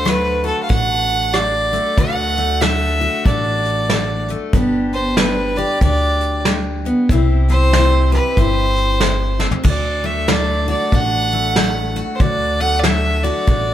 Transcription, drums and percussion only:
0.06 cross-stick loud
0.06 closed hi-hat medium
0.46 closed hi-hat medium
0.70 kick loud
0.70 closed hi-hat medium
1.10 closed hi-hat medium
1.34 cross-stick loud
1.34 closed hi-hat medium
1.73 closed hi-hat medium
1.97 kick loud
1.97 closed hi-hat medium
2.37 closed hi-hat medium
2.62 snare loud
2.62 closed hi-hat medium
3.01 closed hi-hat soft
3.26 kick medium
3.26 closed hi-hat medium
3.65 closed hi-hat soft
3.89 snare loud
3.89 closed hi-hat medium
4.28 closed hi-hat medium
4.53 kick loud
4.53 closed hi-hat medium
4.93 closed hi-hat medium
5.17 snare loud
5.17 closed hi-hat medium
5.56 closed hi-hat medium
5.81 kick medium
5.81 closed hi-hat medium
6.20 closed hi-hat medium
6.45 snare loud
6.45 closed hi-hat medium
6.85 closed hi-hat medium
7.09 kick loud
7.09 closed hi-hat medium
7.48 closed hi-hat medium
7.73 snare loud
7.73 closed hi-hat medium
8.13 closed hi-hat medium
8.37 kick medium
8.37 closed hi-hat medium
8.76 closed hi-hat medium
9.00 snare loud
9.00 closed hi-hat medium
9.40 snare medium
9.51 floor tom medium
9.64 kick medium
9.64 crash medium
10.28 snare loud
10.28 closed hi-hat medium
10.68 closed hi-hat medium
10.92 kick medium
10.92 closed hi-hat medium
11.31 closed hi-hat medium
11.56 snare loud
11.56 closed hi-hat medium
11.96 closed hi-hat medium
12.20 kick loud
12.20 closed hi-hat medium
12.84 snare loud
12.84 closed hi-hat medium
13.23 closed hi-hat soft
13.47 kick medium
13.47 closed hi-hat medium

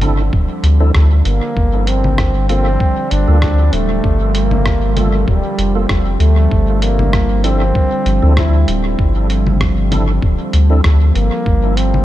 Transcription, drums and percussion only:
0.01 closed hi-hat medium
0.01 low conga medium
0.33 kick loud
0.64 closed hi-hat soft
0.95 kick loud
0.95 cross-stick medium
1.25 closed hi-hat soft
1.57 kick loud
1.87 closed hi-hat medium
2.04 low conga medium
2.18 kick loud
2.18 cross-stick medium
2.49 closed hi-hat medium
2.80 kick loud
3.11 closed hi-hat medium
3.42 kick loud
3.42 cross-stick medium
3.73 closed hi-hat medium
4.04 kick medium
4.35 closed hi-hat medium
4.51 low conga medium
4.66 kick loud
4.66 cross-stick medium
4.97 closed hi-hat medium
4.97 low conga medium
5.28 kick loud
5.59 closed hi-hat medium
5.89 kick loud
5.89 cross-stick medium
6.20 closed hi-hat medium
6.51 kick loud
6.82 closed hi-hat medium
6.99 low conga medium
7.13 kick loud
7.13 cross-stick medium
7.44 closed hi-hat medium
7.75 kick loud
8.06 closed hi-hat medium
8.37 kick loud
8.37 cross-stick medium
8.68 closed hi-hat medium
8.99 kick loud
9.30 closed hi-hat medium
9.47 low conga medium
9.61 kick loud
9.61 cross-stick medium
9.92 closed hi-hat medium
9.92 low conga medium
10.22 kick loud
10.53 closed hi-hat medium
10.84 kick loud
10.84 cross-stick medium
11.15 closed hi-hat medium
11.46 kick loud
11.77 closed hi-hat medium
11.94 low conga medium

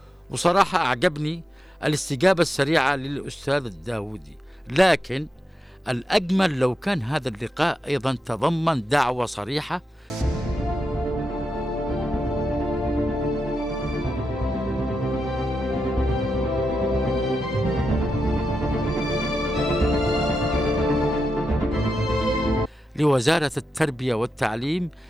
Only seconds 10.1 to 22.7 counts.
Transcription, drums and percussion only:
10.21 taiko medium
10.57 taiko medium
10.93 taiko medium
11.89 taiko medium
12.13 taiko medium
12.25 taiko low-mid soft
12.37 taiko low-mid medium
12.49 taiko medium
12.73 taiko low-mid soft
12.85 taiko medium
12.97 taiko low-mid soft
13.81 taiko medium
14.05 taiko medium
14.17 taiko low-mid soft
14.29 taiko low-mid medium
14.41 taiko medium
14.65 taiko low-mid soft
14.77 taiko medium
14.89 taiko low-mid soft
15.73 taiko medium
15.97 taiko loud
16.09 taiko low-mid soft
16.21 taiko low-mid medium
16.33 taiko medium
16.57 taiko low-mid soft
16.69 taiko medium
16.81 taiko low-mid soft
17.41 taiko mid medium
17.53 taiko low-mid medium
17.65 taiko mid loud
17.77 taiko low loud
17.89 taiko loud
18.01 taiko low-mid medium
18.13 taiko low-mid medium
18.25 taiko medium
18.49 taiko low-mid medium
18.61 taiko medium
18.73 taiko low-mid soft
19.57 taiko medium
19.81 taiko loud
19.93 taiko low-mid medium
20.05 taiko low-mid medium
20.17 taiko medium
20.41 taiko low-mid medium
20.53 taiko medium
20.65 taiko low-mid soft
21.49 taiko medium
21.73 taiko medium
21.85 taiko low-mid medium
21.97 taiko low-mid medium
22.09 taiko medium
22.33 taiko low-mid medium
22.45 taiko medium
22.56 taiko low-mid medium

